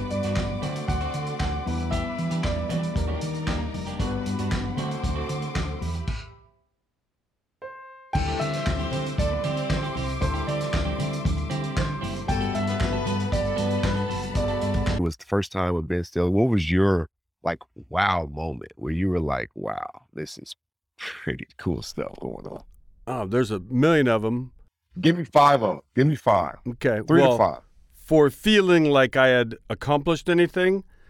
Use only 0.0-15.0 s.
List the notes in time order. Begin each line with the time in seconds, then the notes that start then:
Already playing: G3 B3 D4 F#4 B4 F#5 B5 D6
0.10 G2 D5, muted clean electric guitar stroke, closed hi-hat
0.23 G2 B3 D4 F#4, snare, closed hi-hat
0.36 G1, muted clean electric guitar stroke, kick, snare, clap, muted conga
0.50 muted clean electric guitar stroke, muted conga, high conga
0.62 D3 A3 C4 D4 F#4 A4 C5 D5 C6, closed hi-hat, high conga, low conga
0.76 muted clean electric guitar stroke, closed hi-hat
0.88 D2 F#5, kick, closed hi-hat, muted conga, high conga
1.00 A3 C4 F#4, closed hi-hat
1.14 D3, muted clean electric guitar stroke, closed hi-hat
1.26 muted clean electric guitar stroke, closed hi-hat
1.40 D2 F#5, muted clean electric guitar stroke, kick, snare, clap, muted conga, high conga
1.52 muted clean electric guitar stroke, muted conga
1.65 E2 G3 B3 D4 E4 B4 E5 B5, open hi-hat, high conga, low conga
1.79 muted clean electric guitar stroke, closed hi-hat
1.91 B3 D4 G4 E5, kick, closed hi-hat
2.04 muted clean electric guitar stroke, muted conga
2.18 E3, muted clean electric guitar stroke, closed hi-hat
2.31 E3 B3 D4 G4, closed hi-hat
2.44 E2 D5, muted clean electric guitar stroke, kick, snare, clap
2.57 muted clean electric guitar stroke, high conga
2.69 E3 B3 D4 G4 D5, closed hi-hat, high conga, low conga
2.82 muted clean electric guitar stroke, closed hi-hat
2.94 D#2 G3 A#3 D4 D#4 A#4 D5 A#5, muted clean electric guitar stroke, kick, closed hi-hat, high conga
3.08 A#3 D4 G4, muted conga
3.21 D#3, muted clean electric guitar stroke, closed hi-hat
3.34 muted clean electric guitar stroke, closed hi-hat
3.47 D#2 A#3 D4 G4, kick, snare, clap, muted conga, high conga
3.60 muted clean electric guitar stroke
3.73 F1, muted clean electric guitar stroke, open hi-hat, high conga, low conga
3.87 A#3 D4 G4, closed hi-hat
3.99 G1 G3 B3 D4 F#4 A4 B4 F#5 B5, kick, closed hi-hat
4.07 B4
4.13 muted clean electric guitar stroke
4.26 G2, muted clean electric guitar stroke, closed hi-hat
4.39 G2 B3 D4 F#4, closed hi-hat
4.52 G1, muted clean electric guitar stroke, kick, snare, clap
4.65 muted clean electric guitar stroke, high conga
4.77 D3 A3 C4 D4 F#4 A4 C5 C6 D6, closed hi-hat, high conga, low conga
4.90 muted clean electric guitar stroke, closed hi-hat
5.03 D2, muted clean electric guitar stroke, kick, closed hi-hat, high conga
5.16 A3 C4 F#4
5.29 D3, muted clean electric guitar stroke, closed hi-hat
5.42 muted clean electric guitar stroke, closed hi-hat
5.55 D2, muted clean electric guitar stroke, kick, snare, clap, muted conga, high conga
5.69 muted clean electric guitar stroke, muted conga
5.81 E2 G4 E5 B5, open hi-hat, high conga, low conga
5.95 muted clean electric guitar stroke, closed hi-hat
6.07 kick, crash
7.62 C5
8.13 D2 F#3 G3 A3 C4 D4 E4 A4 E5 G5 C6 D6, muted clean electric guitar stroke, kick, crash, low conga
8.20 G3
8.28 C4 E4 G4, muted conga
8.40 D3 C4 E4 G4 E5, closed hi-hat
8.53 C4 C5, muted clean electric guitar stroke, snare, closed hi-hat
8.66 D2 C4 C5, muted clean electric guitar stroke, kick, snare, clap, muted conga
8.79 C4 E4 G4, closed hi-hat, high conga
8.91 D3 C4 E4 G4, closed hi-hat, high conga, low conga
9.05 muted clean electric guitar stroke, closed hi-hat
9.18 D2 A3 A4 D5, muted clean electric guitar stroke, kick, closed hi-hat, muted conga, high conga
9.31 B3 B4, muted clean electric guitar stroke
9.43 D3 C4 E4 G4 C5, closed hi-hat, high conga
9.57 C4 E4 G4, closed hi-hat
9.70 D3 C5, muted clean electric guitar stroke, kick, snare, clap, high conga
9.83 C4 E4 G4, closed hi-hat
9.95 C2 C4 E4 G4, open hi-hat, high conga, low conga
10.08 muted clean electric guitar stroke, closed hi-hat
10.20 D2 G3 C4 D4 E4 A4 C5, muted clean electric guitar stroke, kick, closed hi-hat, muted conga, low conga
10.34 C4 E4 G4, closed hi-hat
10.47 D3 C4 E4 G4 D5, closed hi-hat
10.60 muted clean electric guitar stroke, snare, closed hi-hat
10.73 D2, muted clean electric guitar stroke, kick, snare, clap
10.85 C4 E4 G4, muted conga, high conga
10.98 D3 C4 E4 G4, closed hi-hat, high conga, low conga
11.12 muted clean electric guitar stroke, closed hi-hat
11.24 D2, muted clean electric guitar stroke, kick, closed hi-hat, high conga
11.37 muted clean electric guitar stroke, closed hi-hat, muted conga
11.50 D3 C4 E4 G4, closed hi-hat, high conga
11.63 C4 E4 G4, closed hi-hat
11.77 D3 C5, muted clean electric guitar stroke, kick, snare, clap, high conga
11.89 muted clean electric guitar stroke
12.01 F#1 C4 E4 G4, open hi-hat, high conga, low conga
12.15 muted clean electric guitar stroke, closed hi-hat
12.28 G1 G3 A3 B3 D4 F#4 A4 F#5 G5 A5 B5, muted clean electric guitar stroke, kick, closed hi-hat, low conga
12.40 B3 F#4 A4, closed hi-hat, muted conga
12.54 G2 B3 F#4 A4 E5, closed hi-hat
12.67 B3 B4, muted clean electric guitar stroke, snare, closed hi-hat
12.80 G1 B3 B4, muted clean electric guitar stroke, kick, snare, clap, muted conga
12.93 B3 F#4 A4, muted conga, high conga
13.05 G2 B3 F#4 A4, closed hi-hat, high conga, low conga
13.18 muted clean electric guitar stroke, closed hi-hat
13.31 G1 G3 G4 D5, muted clean electric guitar stroke, kick, closed hi-hat, muted conga, high conga
13.43 A3 A4, muted clean electric guitar stroke, closed hi-hat
13.56 G2 B3 F#4 A4 B4, closed hi-hat, high conga
13.69 B3 F#4 A4, closed hi-hat
13.82 G2 B4, muted clean electric guitar stroke, kick, snare, clap, high conga
13.95 B3 F#4 A4, closed hi-hat
14.08 F#1 B3 F#4 A4, open hi-hat, high conga, low conga
14.21 muted clean electric guitar stroke, closed hi-hat
14.34 G1 G3 B3 D4 F#4 G#4 D5, muted clean electric guitar stroke, kick, closed hi-hat, muted conga, low conga
14.43 A4
14.48 B3 F#4 A4, closed hi-hat, muted conga
14.60 G2 B3 F#4 A4 D5, closed hi-hat
14.74 muted clean electric guitar stroke, kick, closed hi-hat
14.87 G1, muted clean electric guitar stroke, kick, snare, clap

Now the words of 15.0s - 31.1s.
Was it the first time with Ben Stiller? What was your like wow moment where you were like, wow, this is pretty cool stuff going on? Oh, there's a million of them. Give me five of them. Give me five. Okay, Three well, to five. for feeling like I had accomplished anything,